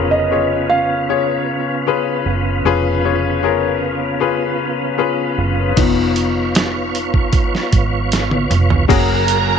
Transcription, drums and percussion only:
5.77 kick, closed hi-hat, crash
6.16 closed hi-hat
6.55 snare, closed hi-hat
6.95 closed hi-hat
7.14 kick
7.33 kick, closed hi-hat
7.55 snare
7.73 kick, closed hi-hat
8.12 snare, closed hi-hat
8.31 high tom
8.51 closed hi-hat, mid tom
8.70 floor tom
8.90 kick, closed hi-hat, crash
9.28 closed hi-hat

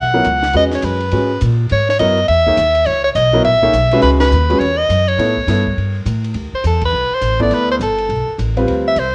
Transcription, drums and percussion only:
0.24 hi-hat pedal, ride
0.43 snare
0.53 ride
0.71 snare, ride
0.82 hi-hat pedal, ride
1.00 ride
1.11 ride
1.41 hi-hat pedal, ride
1.69 ride
1.89 snare
1.99 hi-hat pedal, ride
2.18 ride
2.28 ride
2.46 kick
2.57 hi-hat pedal, ride
2.75 ride
2.86 ride
3.15 hi-hat pedal, ride
3.44 ride
3.63 kick
3.73 hi-hat pedal, ride
3.91 ride
4.02 snare, ride
4.20 snare, ride
4.32 hi-hat pedal
4.50 ride
4.61 ride
4.90 hi-hat pedal, ride
5.08 ride
5.19 ride
5.37 kick
5.48 snare, hi-hat pedal, ride
5.66 kick, ride
5.78 ride
6.06 hi-hat pedal, ride
6.24 ride
6.34 ride
6.64 hi-hat pedal, ride
6.82 kick, ride
7.21 hi-hat pedal, ride
7.40 kick, ride
7.51 ride
7.81 hi-hat pedal, ride
7.98 ride
8.09 ride
8.39 hi-hat pedal, ride
8.57 ride
8.68 ride
8.96 hi-hat pedal, ride

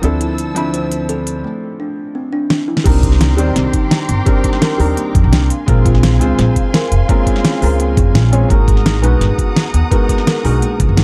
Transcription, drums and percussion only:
0.03 closed hi-hat
0.21 closed hi-hat
0.38 closed hi-hat
0.56 closed hi-hat
0.74 closed hi-hat
0.92 closed hi-hat
1.09 closed hi-hat
1.27 closed hi-hat
2.50 snare
2.77 snare
2.86 kick, closed hi-hat, crash
3.03 kick, closed hi-hat
3.12 snare
3.21 snare, closed hi-hat
3.38 closed hi-hat
3.56 snare, closed hi-hat
3.74 kick, closed hi-hat
3.91 snare, closed hi-hat
4.09 closed hi-hat
4.26 kick, closed hi-hat
4.44 kick, closed hi-hat
4.53 snare
4.62 snare, closed hi-hat
4.80 open hi-hat
4.97 closed hi-hat
5.15 kick, closed hi-hat
5.33 snare, closed hi-hat
5.50 closed hi-hat
5.68 kick, closed hi-hat
5.86 kick, closed hi-hat
5.95 snare
6.03 snare, closed hi-hat
6.21 closed hi-hat
6.39 snare, closed hi-hat
6.56 kick, closed hi-hat
6.74 snare, closed hi-hat
6.92 closed hi-hat
7.09 kick, closed hi-hat
7.27 kick, closed hi-hat
7.36 snare
7.45 snare, closed hi-hat
7.62 open hi-hat
7.80 closed hi-hat
7.97 kick, closed hi-hat
8.15 snare, closed hi-hat
8.33 closed hi-hat
8.50 kick, closed hi-hat
8.68 kick, closed hi-hat
8.77 snare
8.86 snare, closed hi-hat
9.04 closed hi-hat
9.21 snare, closed hi-hat
9.38 kick, closed hi-hat
9.56 snare, closed hi-hat
9.74 closed hi-hat
9.91 kick, closed hi-hat
10.09 kick, closed hi-hat
10.18 snare
10.27 snare, closed hi-hat
10.45 open hi-hat
10.62 closed hi-hat
10.80 kick, closed hi-hat
10.97 snare, closed hi-hat

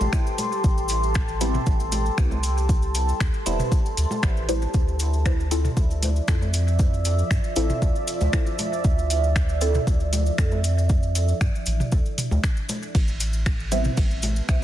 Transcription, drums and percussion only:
0.01 high conga, cabasa
0.13 finger snap, kick, cabasa
0.27 cabasa
0.38 open hi-hat, high conga, cabasa
0.52 cabasa
0.64 kick, cabasa
0.78 cabasa
0.88 open hi-hat, cabasa
1.03 cabasa
1.14 finger snap, kick, cabasa
1.28 cabasa
1.41 open hi-hat, cabasa
1.54 mid tom, cabasa
1.66 kick, cabasa
1.80 cabasa
1.92 open hi-hat, high conga, cabasa
2.06 cabasa
2.18 finger snap, kick, cabasa
2.31 high conga, cabasa
2.43 open hi-hat, cabasa
2.58 cabasa
2.69 kick, cabasa
2.82 cabasa
2.95 open hi-hat, cabasa
3.09 cabasa
3.20 finger snap, kick, cabasa
3.34 cabasa
3.46 open hi-hat, cabasa
3.59 mid tom, cabasa
3.72 kick, cabasa
3.86 cabasa
3.97 open hi-hat, cabasa
4.11 high conga, cabasa
4.23 finger snap, kick, cabasa
4.37 cabasa
4.48 open hi-hat, high conga, cabasa
4.62 cabasa
4.74 kick, cabasa
4.88 cabasa
4.99 open hi-hat, cabasa
5.13 cabasa
5.26 finger snap, kick, cabasa
5.40 cabasa
5.51 open hi-hat, cabasa
5.65 mid tom, cabasa
5.77 kick, cabasa
5.91 cabasa
6.03 open hi-hat, high conga, cabasa
6.16 cabasa
6.28 finger snap, kick, cabasa
6.42 high conga, cabasa
6.54 open hi-hat, cabasa
6.68 cabasa
6.79 kick, cabasa
6.94 cabasa
7.05 open hi-hat, cabasa
7.19 cabasa
7.31 finger snap, kick, cabasa
7.44 cabasa
7.56 open hi-hat, cabasa
7.70 mid tom, cabasa
7.82 kick, cabasa
7.96 cabasa
8.08 open hi-hat, cabasa
8.21 high conga, cabasa
8.33 finger snap, kick, cabasa
8.46 cabasa
8.59 open hi-hat, high conga, cabasa
8.73 cabasa
8.84 kick, cabasa
8.99 cabasa
9.10 open hi-hat, cabasa
9.24 cabasa
9.36 finger snap, kick, cabasa
9.49 cabasa
9.61 open hi-hat, cabasa
9.75 mid tom, cabasa
9.87 kick, cabasa
10.00 cabasa
10.13 open hi-hat, high conga, cabasa
10.26 cabasa
10.38 finger snap, kick, cabasa
10.51 high conga, cabasa
10.64 open hi-hat, cabasa
10.78 cabasa
10.89 kick, cabasa
11.03 cabasa
11.15 open hi-hat, cabasa
11.28 cabasa
11.41 finger snap, kick, cabasa
11.55 cabasa
11.66 open hi-hat, cabasa
11.80 mid tom, cabasa
11.92 kick, cabasa
12.06 cabasa
12.18 open hi-hat, mid tom, cabasa
12.31 high conga, cabasa
12.44 finger snap, kick, cabasa
12.57 cabasa
12.69 open hi-hat, high conga, cabasa
12.83 cabasa
12.95 kick, ride, cabasa
13.08 cabasa
13.20 open hi-hat, cabasa
13.33 cabasa
13.46 finger snap, kick, ride, cabasa
13.60 cabasa
13.72 open hi-hat, cabasa
13.84 mid tom, cabasa
13.97 kick, ride, cabasa
14.11 cabasa
14.22 open hi-hat, high conga, cabasa
14.36 cabasa
14.49 finger snap, kick, ride, cabasa

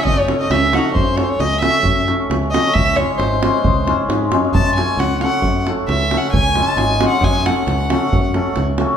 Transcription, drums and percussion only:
0.07 davul low
0.19 davul high
0.28 davul high
0.41 davul high
0.51 davul high
0.73 davul high
0.86 davul high
0.96 davul low
1.18 davul high
1.40 davul high
1.54 davul high
1.62 davul high
1.85 davul low
2.08 davul high
2.31 davul high
2.43 davul high
2.54 davul high
2.75 davul low
2.97 davul high
3.20 davul high
3.33 davul high
3.43 davul high
3.65 davul low
3.88 davul high
4.01 davul high
4.10 davul high
4.32 davul high
4.45 davul high
4.55 davul low
4.78 davul high
5.00 davul high
5.12 davul high
5.21 davul high
5.44 davul low
5.67 davul high
5.89 davul high
6.01 davul high
6.11 davul high
6.34 davul low
6.55 davul high
6.78 davul high
6.90 davul high
7.01 davul high
7.23 davul low
7.36 davul high
7.46 davul high
7.68 davul high
7.81 davul high
7.90 davul high
8.03 davul high
8.13 davul low
8.34 davul high
8.56 davul high
8.78 davul high

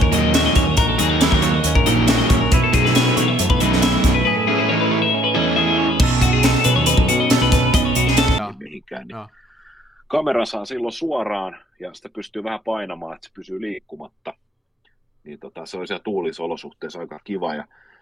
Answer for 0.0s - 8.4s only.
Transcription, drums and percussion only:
0.01 kick
0.12 closed hi-hat
0.34 snare, closed hi-hat
0.55 kick, closed hi-hat
0.77 kick, closed hi-hat
0.99 closed hi-hat
1.21 snare, closed hi-hat
1.32 kick
1.42 closed hi-hat
1.64 closed hi-hat
1.75 kick
1.86 closed hi-hat
2.08 snare, closed hi-hat
2.30 kick, closed hi-hat
2.52 kick, closed hi-hat
2.73 kick, closed hi-hat
2.86 snare
2.95 snare, closed hi-hat
3.17 closed hi-hat
3.39 closed hi-hat
3.50 kick
3.60 closed hi-hat
3.73 snare
3.82 snare, closed hi-hat
4.04 kick, snare, closed hi-hat
6.00 kick, crash
6.21 kick, closed hi-hat
6.43 snare, closed hi-hat
6.55 snare
6.64 closed hi-hat
6.86 closed hi-hat
6.97 kick
7.09 closed hi-hat
7.30 snare, closed hi-hat
7.52 kick, snare, closed hi-hat
7.74 kick, closed hi-hat
7.95 closed hi-hat
8.08 snare
8.17 snare, closed hi-hat
8.28 kick, snare

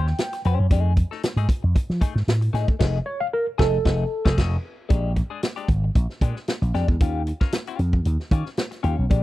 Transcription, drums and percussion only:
0.07 snare
0.18 snare, closed hi-hat
0.33 snare, closed hi-hat
0.45 closed hi-hat
0.71 kick, closed hi-hat
0.97 kick, closed hi-hat
1.12 snare
1.23 snare, closed hi-hat
1.37 closed hi-hat
1.49 kick, closed hi-hat
1.76 kick, closed hi-hat
1.90 snare
2.01 kick, closed hi-hat
2.17 snare
2.28 snare, closed hi-hat
2.42 closed hi-hat
2.55 snare, closed hi-hat
2.68 kick
2.81 kick, snare, crash
3.59 kick, snare
3.85 kick, snare
4.25 kick, snare
4.38 kick, snare, crash
4.90 kick, closed hi-hat
5.16 kick, closed hi-hat
5.43 snare, closed hi-hat
5.57 closed hi-hat
5.68 kick, closed hi-hat
5.95 kick, closed hi-hat
6.10 snare
6.21 kick, closed hi-hat
6.36 snare
6.48 snare, closed hi-hat
6.63 closed hi-hat
6.75 snare, closed hi-hat
6.88 kick
7.01 kick, closed hi-hat
7.27 closed hi-hat
7.41 kick, snare
7.52 snare, closed hi-hat
7.67 closed hi-hat
7.79 closed hi-hat
7.93 kick
8.05 closed hi-hat
8.20 snare
8.31 kick, closed hi-hat
8.46 snare
8.57 snare, closed hi-hat
8.71 snare, closed hi-hat
8.84 closed hi-hat
9.10 kick, closed hi-hat

